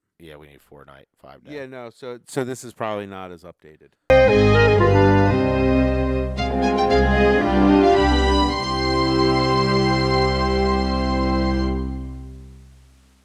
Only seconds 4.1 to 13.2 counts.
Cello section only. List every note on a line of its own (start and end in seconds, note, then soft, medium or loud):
4.10 4.25 C3 soft
4.29 4.76 G#2 medium
4.79 5.31 G2 soft
5.32 6.17 C3 soft
6.89 7.38 G#4 soft
7.41 7.97 F4 soft
7.96 8.27 G4 soft
8.57 11.59 C2 soft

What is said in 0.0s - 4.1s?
Yeah, we need four night, five day. Yeah, no. So so this is probably not as updated.